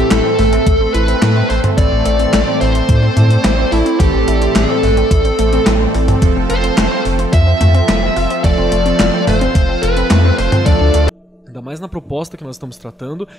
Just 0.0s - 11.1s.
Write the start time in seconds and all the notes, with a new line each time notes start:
Already playing: A2 E3 A3 C4 G4 A4 E5
0.11 A1 E4 A4, snare, clap, closed hi-hat
0.25 C4
0.39 A1 A2 E3 A3 C4 B4, mid tom, open hi-hat
0.53 C4, closed hi-hat
0.67 A1 A3, kick, closed hi-hat
0.80 C4
0.94 A1 E4 B4, closed hi-hat
1.08 C4, closed hi-hat
1.22 A2 A3, snare, clap, closed hi-hat
1.36 C4
1.50 A1 A3 C5, open hi-hat
1.64 C4, closed hi-hat, mid tom
1.77 A1 A2 E3 A3 C4 E4 A4 D5, kick, closed hi-hat
1.92 A1 C4
2.05 A1 A3, closed hi-hat
2.19 C4, closed hi-hat
2.33 A1 A3, snare, clap, closed hi-hat
2.47 C4
2.61 A1 A2 E3 A3 C4 E4 B4 C5, open hi-hat
2.75 C4, closed hi-hat
2.89 A2 A3, kick, closed hi-hat
3.03 C4
3.16 A2 A3, closed hi-hat, mid tom
3.30 C4, closed hi-hat
3.44 A1 E4, snare, clap, closed hi-hat
3.58 C4
3.72 A1 A3 E4, open hi-hat
3.86 C4, closed hi-hat
4.00 A1 A2 E3 A3 C4 G4 A4, kick, closed hi-hat
4.14 A1 C4
4.28 A1 E4, closed hi-hat
4.42 C4, closed hi-hat
4.55 A1 A3 A4, snare, clap, closed hi-hat
4.69 C4
4.83 A1 A2 E3 A3 C4 B4, mid tom, open hi-hat
4.97 C4, closed hi-hat
5.11 A1 E4, kick, closed hi-hat
5.25 C4, closed hi-hat
5.39 A1 A3, closed hi-hat
5.53 A2 E3 A3 C4 A4, closed hi-hat
5.67 A1 A3, snare, clap, closed hi-hat
5.80 C4
5.94 A1 E4, open hi-hat
6.08 C4, closed hi-hat, mid tom
6.22 F1 F3 A3 C4 F4 A4, kick, closed hi-hat
6.36 F1 C4
6.50 F1 F4 C5, closed hi-hat
6.63 C4, closed hi-hat
6.77 F1 A3, snare, clap, closed hi-hat
6.91 C4
7.05 F1 F3 A3 C4 C5, open hi-hat
7.19 C4, closed hi-hat
7.33 F2 F4 E5, kick, closed hi-hat
7.47 C4
7.61 F2 A3, closed hi-hat, mid tom
7.74 C4, closed hi-hat
7.88 F1 A3, snare, clap, closed hi-hat
8.03 C4
8.16 F1 F4, open hi-hat
8.30 C4, closed hi-hat
8.44 F1 F3 A3 C4 A4 D5, kick, closed hi-hat
8.58 F1 C4
8.72 F1 A3, closed hi-hat
8.86 C4, closed hi-hat
9.00 F1 F4, snare, clap, closed hi-hat
9.13 C4
9.27 F1 F3 A3 C4 C5, mid tom, open hi-hat
9.41 C4, closed hi-hat
9.55 F1 A3, kick, closed hi-hat
9.69 C4
9.83 F1 F4 B4, closed hi-hat
9.97 C4, closed hi-hat
10.11 F2 A3, snare, clap, closed hi-hat
10.25 C4
10.38 F1 A3 C5, open hi-hat
10.52 C4, closed hi-hat, mid tom
10.66 D2 D3 F3 A3 D4 F4 A4 D5, kick, closed hi-hat
10.80 D2 D4
10.94 D2 A3, closed hi-hat